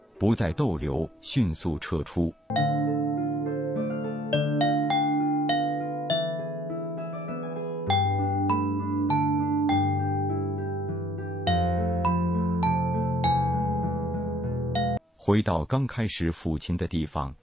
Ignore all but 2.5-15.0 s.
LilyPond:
<<
  \new Staff \with { instrumentName = "Handbells" } { \time 3/4 \key e \phrygian \tempo 4 = 101 f''2 r4 | d''8 f''8 g''4 f''4 | e''2 r4 | g''4 b''4 a''4 |
g''2 r4 | f''4 b''4 a''4 | gis''2~ gis''8 f''8 | }
  \new Staff \with { instrumentName = "Harp" } { \time 3/4 \key e \phrygian r4. c''8 d''16 f''16 a''8 | r2. | r4. e''16 d''16 e''16 gis''16 gis''8 | r2. |
r2. | r2. | r2. | }
  \new Staff \with { instrumentName = "Harp" } { \time 3/4 \key e \phrygian d8 a'8 f'8 a'8 a8 a'8 | d8 f'8 d'8 f'8 b8 f'8 | e8 gis'8 e'8 gis'8 b8 gis'8 | g,8 d'8 a8 d'8 d8 d'8 |
g,8 g'8 e'8 g'8 e8 g'8 | f,8 a8 f8 a8 c8 a8 | e,8 gis8 e8 gis8 b,8 gis8 | }
>>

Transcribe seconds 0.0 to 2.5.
不再逗留，迅速撤出，